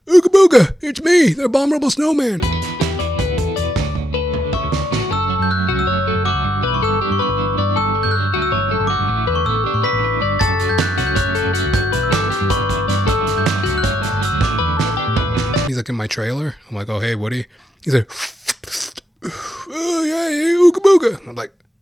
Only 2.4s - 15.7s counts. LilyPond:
<<
  \new Staff \with { instrumentName = "Glockenspiel" } { \time 7/8 \key e \dorian \tempo 4 = 158 r2. r8 | r2 cis'''4 r8 | e'''8. g'''16 fis'''8. e'''4~ e'''16 d'''8~ | d'''8. cis'''16 e'''8. cis'''16 cis'''4 r8 |
e'''8. g'''16 fis'''8. e'''4~ e'''16 d'''8~ | d'''8. cis'''16 e'''8. cis'''16 b'''4. | a'''8. g'''16 fis'''8. g'''16 fis'''4. | g'''8. e'''16 d'''4 cis'''4. |
e'''8. g'''4 fis'''4~ fis'''16 e'''8 | d'''2. r8 | }
  \new Staff \with { instrumentName = "Clean electric guitar" } { \time 7/8 \key e \dorian b'4 g'8 d''8 b'8 a'8 d''8~ | d''8 r8 b'4 e''8 d''8 fis'8 | a'4 r8 fis'8 cis''8 a'8 fis'8~ | fis'8 b'8 a'8 g'8 b'4 d''8 |
a'4 r8 fis'8 cis''8 a'8 fis'8~ | fis'8 b'8 a'8 g'8 b'4 d''8 | a'4 r8 fis'8 cis''8 a'8 fis'8~ | fis'8 b'8 a'8 g'8 b'4 d''8 |
a'4 r8 fis'8 cis''8 a'8 fis'8~ | fis'8 b'8 a'8 g'8 b'4 d''8 | }
  \new Staff \with { instrumentName = "Clean electric guitar" } { \clef bass \time 7/8 \key e \dorian << { <a d'>16 b8. e'4 b4. | cis'4 a'4 cis'4. | r4 a8 cis'8 a4 a8 | r4 b8 d'8 b4 b8 |
r4 fis8 a2~ | a4 b8 d'2 | r4 a8 cis'8 a4 a8 | r4 b8 d'8 b4 b8 |
<d fis a e'>4 fis8 a8 fis4 fis8 | r4 b8 d'2 | } \\ { <e, d>4. e4. b,8 | d,4. d4. a,8 | fis,8 fis2 fis4 | g,8 e2 e4 |
g,8 d4. e,8 fis,8 g,8 | a,8 d4. b,8 a,8 g,8 | fis,8 fis2 fis4 | g,8 e2 e4 |
g,8 d2 d4 | a,8 d4. a,8 b,8 r8 | } >> }
  \new Staff \with { instrumentName = "Fingered electric bass" } { \clef bass \time 7/8 \key e \dorian e,8 r8 e,8 e,8 d,8 e,16 r16 e,16 r16 | d,2 r16 d,16 d,16 r16 a,,16 r16 | fis,,8. fis,8. cis,8 fis,,8. fis,,8 cis,16 | g,,8 b,,8 g,,8 r16 g,16 r16 g,,8. g,8 |
g,,8. g,8. d,8 g,,8. g,,8 g,,16 | a,,8 e,8 a,,8 r16 a,16 r16 a,,8. g,,8 | fis,,8. fis,8. cis,8 fis,,8. fis,,8 cis,16 | g,,8 b,,8 g,,8 r16 g,16 r16 g,,8. g,8 |
g,,8. g,8. d,8 g,,8. g,,8 d,16 | a,,8 e,8 a,,8 r16 a,16 r16 a,,8. a,,8 | }
  \new DrumStaff \with { instrumentName = "Drums" } \drummode { \time 7/8 <hh bd>8 <hh sn>8 <hh sn>8 hh8 <hh bd>8 <hh bd>8 hh8 | <bd sn>8 bd8 r8 toml8 bd8 sn8 sn8 | r4 r4 r4. | r4 r4 r4. |
r4 r4 r4. | r4 r4 r4. | <hh bd>8 hh8 <hh sn>8 <hh sn>8 <hh bd>8 hh8 hh8 | <hh bd>8 hh8 <hh sn>8 <hh sn>8 <hh bd>8 <hh bd>8 <hh sn>8 |
<hh bd>8 <hh sn>8 <hh sn>8 hh8 <hh bd>8 <hh sn>8 hh8 | <bd sn>4 sn4 <bd toml>8 sn8 sn8 | }
>>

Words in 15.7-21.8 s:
He's like in my trailer. I'm like, oh hey, Woody. He's like, oh yeah, hey, ooga booga. I'm like,